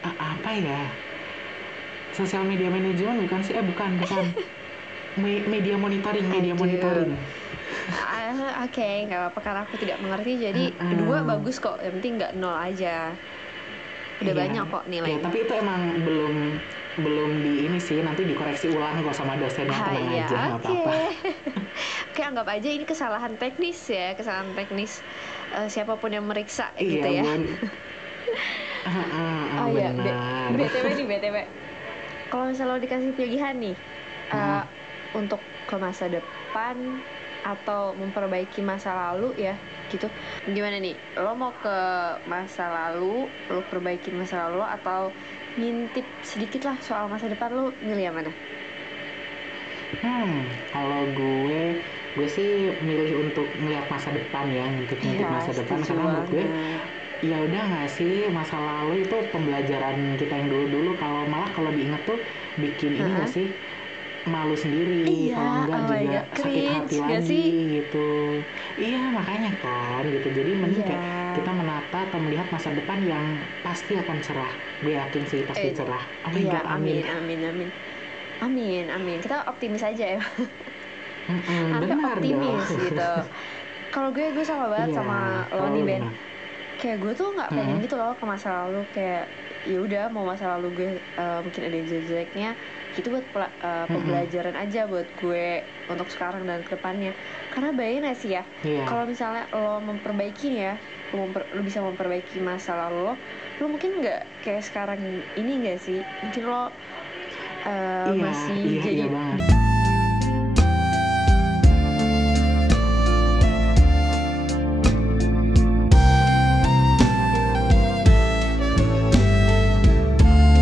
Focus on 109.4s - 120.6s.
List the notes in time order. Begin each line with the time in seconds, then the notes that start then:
Already playing: E3 G3 C4 E4 E5
109.49 A1 A2 A5, kick, closed hi-hat
109.84 G3, closed hi-hat
110.21 C4, closed hi-hat
110.56 E2 E3 G5, cross-stick, closed hi-hat
110.92 E4, closed hi-hat
111.27 G3, kick, closed hi-hat
111.63 D2 D3 F3 C4 D4 A4 D5 F5, kick, closed hi-hat
111.99 A3, closed hi-hat
112.34 C4, closed hi-hat
112.70 A1 A3 D5, cross-stick, closed hi-hat
113.06 F4, closed hi-hat
113.41 A3 E5, kick, closed hi-hat
113.77 D2 D3 F5, kick, closed hi-hat
114.13 A3, closed hi-hat
114.48 C4, closed hi-hat
114.83 A1 A3, cross-stick, closed hi-hat
115.20 F4, closed hi-hat
115.56 A3, kick, closed hi-hat
115.91 C2 C3 E3 A#3 C4 G4 A#4 C5 G5, kick, crash, ride
116.27 C4, ride
116.63 C2 E4 A#5, ride
116.99 A#1 G3 A5, snare, ride
117.33 A#4, ride
117.55 G5
117.70 G1 F5, kick, ride
118.05 A1 A2 A3 C#4 A4 E5, kick, ride
118.41 C#4, ride
118.61 D5
118.77 A1 D4 C#5, ride
118.95 E4
119.12 G1 G3 E5, snare, ride
119.48 A4, ride
119.84 C#2 E4, kick, ride
120.19 D2 D3 C4 F4 A4, kick, ride
120.23 F5
120.55 C4, ride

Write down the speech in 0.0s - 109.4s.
a- apa ya? Sosial media manajemen bukan sih? Eh bukan, bukan. Me- media monitoring, media Aduh. monitoring. Ah, Oke, nggak apa-apa karena aku tidak mengerti. Jadi Mm-mm. dua bagus kok. Yang penting nggak nol aja. Udah Iya. banyak kok Ya, nilainya. tapi itu emang belum belum di ini sih. Nanti dikoreksi ulang kok sama dosennya Ah, tenang iya, aja, nggak oke. apa-apa. Oke, anggap aja ini kesalahan teknis ya, kesalahan teknis eh, siapa pun yang meriksa Iya, gitu ya. Ah, ah, ah, Oh iya, B-. BTW nih BTW. Kalau misalnya lo dikasih pilihan nih Hmm. untuk ke masa depan atau memperbaiki masa lalu ya gitu. Gimana nih? Lo mau ke masa lalu, lo perbaikin masa lalu atau ngintip sedikit lah soal masa depan lo milih yang mana? Hmm, kalau gue, gue sih milih untuk melihat masa depan ya, untuk Iya, masa depan karena menurut gue ya udah nggak sih masa lalu itu pembelajaran kita yang dulu dulu kalau malah kalau diinget tuh bikin ini nggak Uh-huh. sih malu sendiri Iya, kalau enggak oh juga God, sakit cringe hati lagi sih? gitu iya makanya kan gitu jadi mending Iya. kayak kita menata atau melihat masa depan yang pasti akan cerah gue yakin sih pasti Eh, cerah oh Iya, god amin, amin amin, amin. Amin, amin. Kita optimis aja ya. Benar optimis dong gitu. Kalau gue gue sama banget Iya, sama lo kalau nih lu Ben. Kayak gue tuh nggak pengen Hmm. gitu loh ke masa lalu kayak ya udah mau masa lalu gue eh, mungkin ada jelek-jeleknya itu buat pela- Hmm. pembelajaran aja buat gue untuk sekarang dan ke depannya karena bayangin gak sih ya Iya. kalau misalnya lo memperbaiki nih ya lo, memper- lo bisa memperbaiki masa lalu lo lo mungkin nggak kayak sekarang ini nggak sih mungkin lo eh, Iya, masih iya, jadi iya banget.